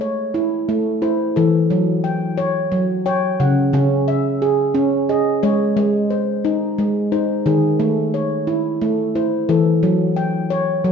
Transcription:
Already playing: A3
0.01 C#5
0.34 E4
0.69 A3
1.02 E4 C5
1.36 E3 A4
1.70 F#3
2.04 G5
2.38 C#5
2.72 F#3
3.06 C#5 G5
3.40 C#3 F#5
3.73 C#3 C#4
4.08 E5
4.42 G#4
4.75 C#4
5.09 G#4 D#5
5.43 G#3 C#5
5.77 G#3
6.10 C5
6.45 D#4
6.78 G#3
7.12 D#4 C5
7.46 D#3 G#4
7.80 A3
8.14 C#5
8.47 E4
8.81 A3
9.15 E4 C5
9.49 E3 A4
9.83 F#3
10.16 G5
10.50 C#5
10.84 F#3

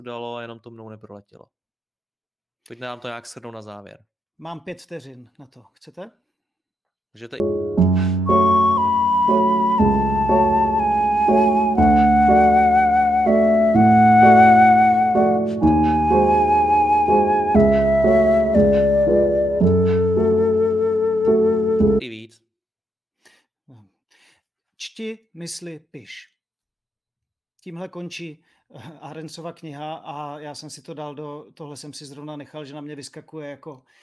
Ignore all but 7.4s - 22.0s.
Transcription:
Already playing: G#2 G#3 F4 C#5
7.78 F#2
8.27 A3 F#4 C#5 C#6
8.78 B5
9.28 A3 F#4 C#5
9.79 C#2 A5
10.29 A3 F#4 C#5
10.79 G#5
11.28 A3 F#4 C#5
11.76 D2 F#5
12.28 A3 F#4 D5
13.26 A3 F#4 D5 E5
13.74 A2 F#5
14.22 A3 F#4 D5
15.15 A3 F#4 D5
15.62 D#2 G#5
16.10 G#3 F#4 C5
17.08 G#3 F#4 C5
17.54 C#2 E5
18.04 A3 F#4 C#5
18.55 C#2 D5
19.06 G#3 F4 B4
19.60 F#2 A4
20.16 A3 F#4 A4
21.26 A3 F#4 A4
21.80 C#2

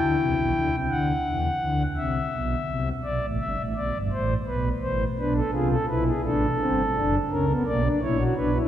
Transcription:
Already playing: E4 G5
0.01 D2 D3
0.18 C2 C3
0.36 B1 B2
0.54 D2 D3
0.72 C2 C3
0.90 D2 D3 F#5
1.26 E2 E3
1.61 D2 D3
1.96 C2 C3 E5
2.33 B1 B2
2.68 C2 C3
3.04 B1 B2 D5
3.22 A1 A2
3.40 G1 G2 E5
3.58 A1 A2
3.76 B1 B2 D5
3.94 G1 G2
4.12 A1 A2 C5
4.47 B1 B2 B4
4.83 A1 A2 C5
5.18 B1 B2 D4 B4
5.36 A4
5.53 C2 C3 F4 G#4
5.71 A4
5.89 B1 B2 E4 B4
6.07 G#4
6.24 A1 A2 D4 A4
6.60 G1 G2 C4
6.96 F#1 F#2 D4
7.30 C#2 C#3 C#4 A#4
7.48 B3
7.66 B1 B2 A#3 D5
7.84 D4
8.02 A#1 A#2 E4 C#5
8.19 F#4
8.36 B1 B2 D4 B4
8.54 E4

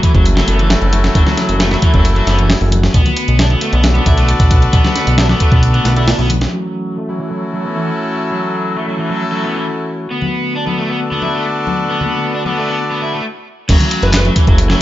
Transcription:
Already playing: E3 A3 C#4 E4 F#4 A4
0.03 E3, kick, closed hi-hat
0.15 F#1 F#3, kick, closed hi-hat
0.26 closed hi-hat
0.37 F#3, snare, closed hi-hat, low conga
0.48 F#1 B3, closed hi-hat, muted conga
0.59 E3, closed hi-hat
0.70 snare, closed hi-hat
0.82 F#1, closed hi-hat
0.93 closed hi-hat, muted conga, high conga
1.04 snare, closed hi-hat
1.15 F#1 F#3, kick, closed hi-hat
1.26 snare, closed hi-hat, muted conga, high conga, low conga
1.37 snare, closed hi-hat
1.49 F#1, closed hi-hat
1.60 A3, snare, closed hi-hat
1.71 F#3 A3 C#4 E4 F#4 A4, snare, closed hi-hat, muted conga, high conga
1.82 E3, kick, closed hi-hat
1.94 F#1 F#3, kick, closed hi-hat
2.05 closed hi-hat
2.16 F#3, closed hi-hat
2.27 F#1 B3, snare, closed hi-hat
2.39 E3, closed hi-hat
2.50 snare, closed hi-hat, open hi-hat
2.61 F#1, closed hi-hat
2.71 closed hi-hat, high conga
2.83 snare, closed hi-hat
2.94 B1 D3 A3 B3, kick, closed hi-hat
3.05 closed hi-hat, muted conga, high conga, low conga
3.17 closed hi-hat
3.28 B1, closed hi-hat
3.39 D4, snare, closed hi-hat
3.49 B3 D4 F#4 A4 B4 D5, closed hi-hat, muted conga, high conga
3.61 A3, closed hi-hat
3.73 B1 B3, closed hi-hat
3.84 snare, closed hi-hat
3.95 B3, closed hi-hat, low conga
4.06 B1 E4, kick, closed hi-hat, muted conga
4.17 A3, closed hi-hat
4.29 closed hi-hat
4.40 B1, kick, closed hi-hat
4.50 kick, closed hi-hat, muted conga, high conga
4.62 closed hi-hat
4.73 B1 B3, kick, closed hi-hat
4.84 snare, closed hi-hat, muted conga, high conga, low conga
4.96 snare, closed hi-hat
5.07 B1, closed hi-hat
5.18 D4, snare, closed hi-hat
5.29 B3 D4 F#4 A4 B4 D5, snare, closed hi-hat, muted conga, high conga
5.40 A3, kick, closed hi-hat
5.52 B1 B3, kick, closed hi-hat
5.63 closed hi-hat
5.74 B3, closed hi-hat
5.85 B1 B3, snare, closed hi-hat
5.96 D4 E4 F#4 A4 B4 E5, closed hi-hat
6.08 D4, snare, closed hi-hat, open hi-hat
6.19 B1 B3, closed hi-hat
6.30 closed hi-hat, high conga
6.41 snare, closed hi-hat
6.53 E3 F#3 A3 C#4 F#4
6.97 A3
7.08 F#3 A3 C#4 E4 F#4 A4
7.20 E3
7.31 F#3
7.54 F#3
7.65 B3
7.76 E3
8.32 F#3
8.76 A3
8.88 F#3 A3 C#4 E4 F#4 A4
8.99 E3
9.10 F#3
9.32 F#3
9.43 B3
9.55 E3
10.11 D3 A3 B3
10.22 muted conga, high conga, low conga
10.55 D4
10.66 B3 D4 F#4 A4 B4 D5, muted conga, high conga
10.78 A3
10.89 B3
11.12 B3, low conga
11.22 E4, muted conga
11.34 A3
11.67 muted conga, high conga
11.90 B3
12.01 muted conga, high conga, low conga
12.34 D4
12.45 B3 D4 F#4 A4 B4 D5, muted conga, high conga
12.57 A3
12.68 B3
12.91 B3
13.02 E4
13.13 A3
13.69 F#1 E3 F#3 A3 C#4 F#4, kick, closed hi-hat, crash
13.80 closed hi-hat, muted conga, low conga
13.91 closed hi-hat
14.03 F#1 B4, closed hi-hat
14.14 A3 B4, snare, clap, closed hi-hat
14.25 F#3 A3 C#4 E4 F#4 A4, closed hi-hat, muted conga, high conga
14.36 E3, kick, closed hi-hat
14.47 F#1 F#3, kick, closed hi-hat
14.58 closed hi-hat
14.70 F#3, snare, closed hi-hat, low conga

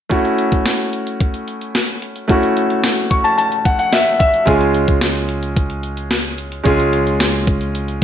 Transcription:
0.09 A3 C#4 E4 F#4, kick, closed hi-hat
0.25 closed hi-hat
0.38 closed hi-hat
0.52 kick, closed hi-hat
0.66 snare, closed hi-hat
0.80 closed hi-hat
0.93 closed hi-hat
1.07 closed hi-hat
1.20 kick, closed hi-hat
1.34 closed hi-hat
1.48 closed hi-hat
1.61 closed hi-hat
1.75 snare, closed hi-hat
1.89 closed hi-hat
2.02 closed hi-hat
2.16 closed hi-hat
2.28 A3 C#4 E4 F#4, kick, closed hi-hat
2.43 closed hi-hat
2.57 closed hi-hat
2.70 closed hi-hat
2.84 snare, closed hi-hat
2.98 closed hi-hat
3.10 C#6, kick, closed hi-hat
3.24 A5, closed hi-hat
3.38 A5, closed hi-hat
3.52 closed hi-hat
3.65 F#5, kick, closed hi-hat
3.79 F#5, closed hi-hat
3.92 E5, snare, closed hi-hat
4.07 closed hi-hat
4.20 E5, kick, closed hi-hat
4.34 closed hi-hat
4.46 C#2 G#3 C#4 F4 G#4, kick, closed hi-hat
4.61 closed hi-hat
4.74 closed hi-hat
4.88 kick, closed hi-hat
5.01 snare, closed hi-hat
5.15 closed hi-hat
5.29 closed hi-hat
5.43 closed hi-hat
5.57 kick, closed hi-hat
5.70 closed hi-hat
5.83 closed hi-hat
5.97 closed hi-hat
6.11 snare, closed hi-hat
6.25 closed hi-hat
6.38 closed hi-hat
6.52 closed hi-hat
6.64 C#2 G#3 C#4 F4 G#4, kick, closed hi-hat
6.80 closed hi-hat
6.93 closed hi-hat
7.07 closed hi-hat
7.20 snare, closed hi-hat
7.34 closed hi-hat
7.47 kick, closed hi-hat
7.61 closed hi-hat
7.75 closed hi-hat
7.88 closed hi-hat

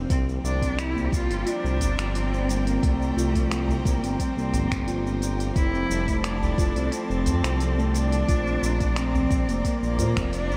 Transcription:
Already playing: C5, swell
0.09 C2 F3 C4 C5 D5 G5 A#5, kick, open hi-hat, shaker
0.29 shaker
0.44 C2 D4, shaker
0.62 C4, kick, open hi-hat, shaker
0.78 G3 E4, finger snap, open hi-hat, shaker
0.96 A#3, udu, shaker
1.06 G4
1.12 C2 F4, kick, open hi-hat, shaker
1.30 G1, open hi-hat, shaker
1.46 D4 F4, open hi-hat, shaker
1.64 C2 C4, shaker
1.80 G1, open hi-hat, udu, shaker
1.98 G1, finger snap, open hi-hat, shaker
2.15 C4, open hi-hat, shaker
2.33 C4, shaker
2.49 G3 A#3, open hi-hat, shaker
2.57 C4
2.65 A#3 C4, open hi-hat, shaker
2.83 C2 A3, kick, open hi-hat, shaker
3.02 shaker
3.17 C2 F4, shaker
3.35 C4, kick, open hi-hat, shaker
3.51 finger snap, open hi-hat, shaker
3.68 udu, shaker
3.85 C2 A#3, kick, open hi-hat, shaker
4.03 G1 C4, open hi-hat, shaker
4.19 G3 C4, kick, open hi-hat, shaker
4.37 C2 A#3, shaker
4.53 G1, open hi-hat, udu, shaker
4.71 G1, finger snap, kick, open hi-hat, udu, shaker
4.87 F4, open hi-hat, shaker
5.05 C4, shaker
5.22 open hi-hat, shaker
5.40 open hi-hat, shaker
5.56 F1 E4 A4 A5, kick, open hi-hat, shaker
5.73 C4, shaker
5.90 F1 G3, shaker
6.07 A3, kick, open hi-hat, shaker
6.24 D4, finger snap, open hi-hat, shaker
6.42 udu, shaker
6.58 F1 F4, kick, open hi-hat, shaker
6.76 C2 C4, open hi-hat, shaker
6.92 C4, open hi-hat, shaker
7.10 F1, shaker
7.26 F2, open hi-hat, udu, shaker
7.44 C2 C4, finger snap, open hi-hat, shaker
7.60 G3, open hi-hat, shaker
7.78 A3, shaker
7.94 D4, open hi-hat, shaker
8.12 open hi-hat, shaker
8.28 A#1 F4 D5 A#5, kick, open hi-hat, shaker
8.47 C4, shaker
8.63 A#1, shaker
8.80 kick, open hi-hat, shaker
8.96 C4, finger snap, open hi-hat, shaker
9.14 C4, udu, shaker
9.30 A#1 G3, kick, open hi-hat, shaker
9.48 F1 A#3, open hi-hat, shaker
9.65 A#3, kick, open hi-hat, shaker
9.83 A#1, shaker
9.98 A#2 F4, open hi-hat, udu, shaker
10.16 F1 C4, finger snap, kick, open hi-hat, udu, shaker
10.33 D4, open hi-hat, shaker
10.51 A#1, shaker

